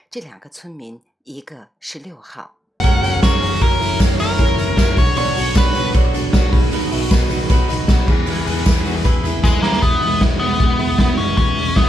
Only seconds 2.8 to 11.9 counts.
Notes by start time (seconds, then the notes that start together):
Already playing: C#3 F#3 G#3 A#3 F#4 F#5
2.83 F#1 G#3 C#4 F#4 A#4, kick, hi-hat pedal, open hi-hat, tambourine
3.03 F#1 C#4 F#4 A#4, hi-hat pedal, open hi-hat, tambourine
3.22 F#3 G#3 C#4 F#4 A#4, kick, snare, hi-hat pedal, open hi-hat, tambourine
3.40 F#1 C#4 F#4 A#4, hi-hat pedal, open hi-hat, tambourine
3.60 F#1 E3 F#3 A#3 C#4 E4 F#4 A#4 C#5, kick, open hi-hat, tambourine
3.79 F#1 C#4 E4 A#4, hi-hat pedal, open hi-hat, tambourine
3.99 F#1 F#3 C#4 E4 A#4, kick, snare, hi-hat pedal, open hi-hat, tambourine
4.18 F#1 C#4 E4 A#4, hi-hat pedal, open hi-hat, tambourine
4.38 F#1 F#3 C#4 E4 G#4 A#4, kick, hi-hat pedal, open hi-hat, tambourine
4.49 A#4
4.58 F#1 C#4 E4 A#4, hi-hat pedal, open hi-hat, tambourine
4.77 F#1 F#3 C#4 E4 A#4, kick, snare, hi-hat pedal, open hi-hat, tambourine
4.97 B1 B2 D3 B3 D4 F#4 C#5, kick, hi-hat pedal, open hi-hat, tambourine
5.16 B2 F#3 B3 D4 F#4 C#5, hi-hat pedal, open hi-hat, tambourine
5.35 B1 B3 D4 F#4 C#5, hi-hat pedal, open hi-hat, tambourine
5.54 B1 B3 D4 F#4 B4 C#5, kick, snare, hi-hat pedal, open hi-hat, tambourine
5.74 B1 B3 D4 F#4 C#5, hi-hat pedal, open hi-hat, tambourine
5.93 B1 B2 F#3 B3 D4 F#4 B4 C#5, kick, hi-hat pedal, open hi-hat, tambourine
6.05 C#5
6.13 B1 B3 D4 F#4 C#5, hi-hat pedal, open hi-hat, tambourine
6.32 B1 B3 D4 F#4 C#5, kick, snare, hi-hat pedal, open hi-hat, tambourine
6.52 B1 B2 D#3 F#3 B3 D#4 F#4 G#4 B4, kick, hi-hat pedal, open hi-hat
6.72 B2 F#3 B3 D#4 F#4 B4, hi-hat pedal, open hi-hat
6.82 D#4
6.91 B1 B3 D#4 E4 F#4 B4, hi-hat pedal, open hi-hat, tambourine
7.02 F#4
7.11 B1 B3 D#4 F#4 B4, kick, snare, hi-hat pedal, open hi-hat, tambourine
7.30 B1 B3 D#4 F#4 B4, hi-hat pedal, open hi-hat, tambourine
7.49 B1 B2 F#3 B3 D#4 F#4 B4, kick, hi-hat pedal, open hi-hat, tambourine
7.68 B1 B3 D#4 F#4 B4, hi-hat pedal, open hi-hat, tambourine
7.87 B1 B3 D#4 F#4 B4, kick, snare, hi-hat pedal, open hi-hat, tambourine
8.07 E2 E3 G#3 E4 G#4 B4, kick, tambourine, crash
8.26 E3 B3 E4 G#4 B4, hi-hat pedal, open hi-hat
8.46 E2 E4 G#4 B4, hi-hat pedal, open hi-hat, tambourine
8.65 E2 B3 E4 G#4 B4, kick, snare, hi-hat pedal, open hi-hat, tambourine
8.85 E2 E4 F#4 G#4 B4, hi-hat pedal, open hi-hat, tambourine
8.96 G#4
9.04 E2 E3 B3 E4 G#4 B4, kick, hi-hat pedal, open hi-hat, tambourine
9.24 E2 E4 G#4 B4, hi-hat pedal, open hi-hat, tambourine
9.43 E2 G#3 B3 E4 G#4 B4, kick, snare, tambourine
9.62 D#2 A#3 E4 G#4 B4, snare
9.73 snare
9.82 E1 E3 G#3 B3 E4, kick, closed hi-hat
10.02 E1 G#3 B3 E4, open hi-hat
10.21 E1 E3 G#3 B3 E4, kick, snare, closed hi-hat
10.41 E1 G#3 B3 E4, open hi-hat
10.60 E1 E3 G#3 B3 E4, kick, closed hi-hat
10.79 E1 G#3 B3 E4, open hi-hat
10.98 E1 E3 G#3 B3 E4, kick, snare, closed hi-hat
11.17 F#1 G#3 B3 C#4 E4, open hi-hat
11.37 E1 E3 G#3 B3 C#4 E4, kick, closed hi-hat
11.56 E1 G#3 B3 E4, open hi-hat
11.75 E1 E3 G#3 B3 E4, kick, snare, closed hi-hat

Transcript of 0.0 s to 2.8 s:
这两个村民，一个是六号，